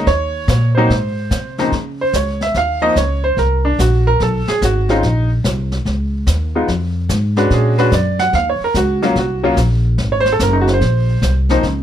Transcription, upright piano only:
0.07 C#5
0.75 F#3 A#3 C4 D#4 C5
1.59 C#2 F3 A#3 C4 D#4
2.01 C5
2.16 C#5
2.42 E5
2.57 F5
2.82 F3 A#3 C4 D#4 D#5
2.97 C#5
3.24 C5
3.39 A#4
3.65 D4
3.80 F#4
4.07 A#4
4.22 A4
4.49 G#4
4.64 F#4
4.89 G#3 C4 C#4 D#4 F4
6.55 G#3 B3 D#4 F4
7.37 G#3 C#4 D4 F#4 B4
7.53 G#4
7.78 G#3 C#4 D4 F#4 B4
7.94 D5
8.20 F#5
8.35 F5
8.49 C#5
8.64 A#4
8.77 F#4
9.02 F#3 A#3 C#4 F4
9.18 F#4
9.43 F#3 A#3 C#4 F4
10.12 C#5
10.20 C5
10.32 A4
10.43 A#4
10.53 D#4
10.61 F#4
10.73 C5
11.50 F3 A#3 C4 D#4

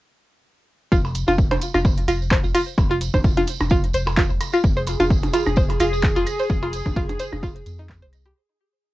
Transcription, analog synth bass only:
0.92 F1
1.28 F1
1.74 F1
2.08 F1
2.44 F1
2.78 F1
3.14 F1
3.60 F1
3.94 F1
4.30 F1
4.64 F1
5.00 F1
5.46 F1
5.80 F1
6.16 F1
6.50 F1
6.86 F1
7.33 F1
7.66 F2
8.02 C2

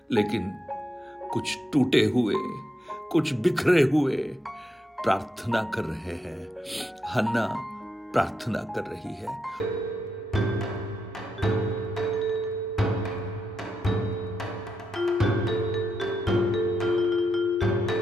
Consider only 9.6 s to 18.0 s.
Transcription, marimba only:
Already playing: A4
10.36 G4
11.38 G4
11.43 A4
11.97 A4
12.05 A4
12.13 A4
12.22 A4
12.30 A4
12.36 A4
12.44 A4
12.79 A4
13.87 A4
14.96 F4
15.23 G4
15.48 A4
15.74 A4
16.00 G4
16.27 F4
16.54 A4
16.82 F4
16.91 F4
16.98 F4
17.05 F4
17.12 F4
17.18 F4
17.34 F4
17.61 G4
17.89 A4

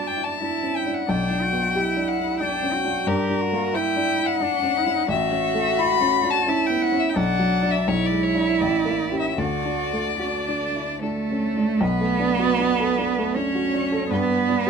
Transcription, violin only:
0.07 G5
0.24 A5
0.76 G5
0.94 F#5
1.09 G5
2.08 F#5
2.39 G5
3.08 A#4
3.75 G5
4.26 F#5
5.11 E5
5.79 B5
6.31 A5
6.66 G5
6.82 F#5
7.00 E5
7.09 G5
7.17 F#5
7.71 E5
7.88 C#5
8.06 D5
8.23 C#5
8.60 D5
9.19 E5
9.29 E5
9.38 D5
11.03 A4
11.82 B4
13.36 C#5
14.10 B4

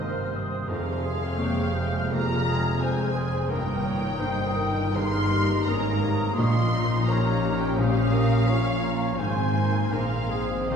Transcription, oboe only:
0.00 C5
0.69 A#4
1.04 G#4
1.38 C#5
1.74 C5
2.11 A#4
2.46 G#4
2.82 C5
3.15 G#4
3.50 A#4
4.20 C5
4.96 A#4
6.37 D#5
7.07 C#5
7.78 C5
8.12 A#4
8.47 C#5
9.18 C5
9.93 A#4
10.31 G#4
10.71 G4

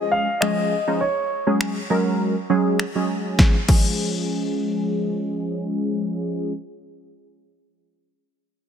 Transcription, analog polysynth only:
Already playing: F3 G#3 C#4 G#4
0.42 F3 G#3 C#4 G#4
0.87 F3 G#3 C#4 D#4
1.47 F#3 G#3 C#4 G#4
1.90 F#3 G#3 C#4 A#4
2.50 F#3 G#3 C#4 G#4
2.95 F#3 G#3 C#4 G#4
3.39 F3 G#3 C#4 G#4
3.69 F3 G#3 C#4 G#4

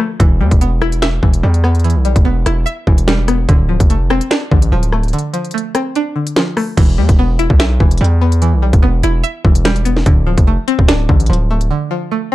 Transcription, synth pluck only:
Already playing: D3 F3 C4 D4
0.00 A3
0.20 E3
0.41 G3
0.61 B3
0.82 E4
1.02 E5
1.23 E3
1.43 G3
1.64 B3
1.84 E3
2.05 G3
2.25 B3
2.46 E4
2.66 E5
2.87 E3
3.08 G3
3.28 B3
3.49 D3
3.69 F3
3.90 A3
4.10 C4
4.31 D4
4.52 D3
4.72 F3
4.93 A3
5.13 D3
5.33 F3
5.54 A3
5.75 C4
5.96 D4
6.16 D3
6.37 F3
6.57 A3
6.77 E3
6.98 G3
7.19 B3
7.39 E4
7.60 E5
7.81 E3
8.01 G3
8.21 B3
8.42 E3
8.62 G3
8.83 B3
9.03 E4
9.23 E5
9.45 E3
9.65 G3
9.85 B3
10.06 D3
10.27 F3
10.47 A3
10.68 C4
10.88 D4
11.09 D3
11.30 F3
11.51 A3
11.71 D3
11.91 F3
12.11 A3

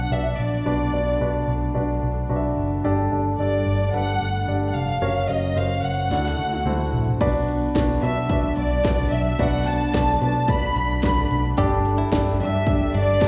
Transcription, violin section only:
Already playing: F#5
0.12 E5
0.40 D5
3.40 D5
3.94 F#5
4.68 F#5
4.76 F5
5.30 D#5
5.57 F5
5.84 F#5
8.03 E5
8.58 D5
9.13 E5
9.41 F#5
9.68 A5
10.23 A5
10.50 B5
11.05 B5
12.42 E5
12.97 D5

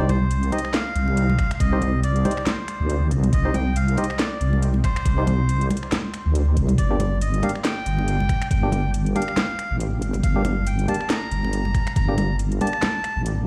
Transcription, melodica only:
0.09 C5
0.52 D#5
0.74 F5
1.54 F5
1.60 D#5
2.03 D5
2.47 C5
3.33 D#5
3.55 G5
3.76 F5
3.98 D#5
4.19 D5
4.84 C5
6.78 D5
7.21 D#5
7.43 F5
7.65 G5
8.51 G5
9.16 F5
10.24 F5
10.67 G5
10.88 A5
11.10 A#5
11.96 A#5
12.61 A5

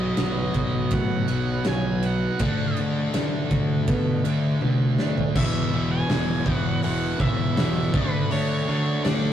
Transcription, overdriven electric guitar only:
Already playing: B2 F#3 B3
2.40 D3 A3 D4
5.36 E2 B2 E3
5.73 E2 B2 E3
6.09 E2 B2 E3
6.46 E2 B2 E3
6.84 E2 B2 E3
7.21 E2 B2 E3
7.57 E2 B2 E3
7.94 D3 A3 D4
8.31 D3 A3 D4
8.68 D3 A3 D4
9.05 D3 A3 D4

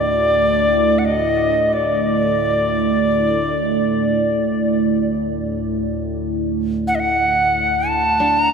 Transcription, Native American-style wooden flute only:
Already playing: D5
0.99 F#5
1.05 D#5
1.73 D5
6.88 F#5
6.95 D#5
7.00 F#5
7.88 A5

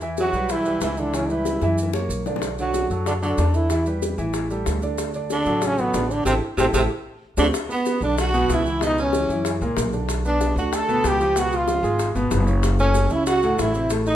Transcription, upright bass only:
Already playing: E2
0.32 B1
0.81 C#2
1.61 F#2
2.09 B1
2.90 F#2
3.38 E2
4.18 A1
4.67 D2
5.46 A1
5.94 A1
6.25 A1
6.57 A1
6.73 A1
7.37 D2
8.01 B1
8.49 C#2
9.29 F#2
9.61 C#2
9.77 B1
10.56 D2
11.04 C#2
11.83 G#1
12.15 G#1
12.31 F#1
13.10 C#2
13.58 A1

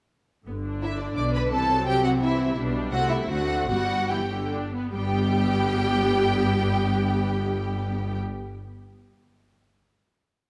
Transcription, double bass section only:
0.46 G1
1.17 B1
1.52 C2
2.57 B1
2.93 C2
3.30 D2
3.70 G1
4.95 G1

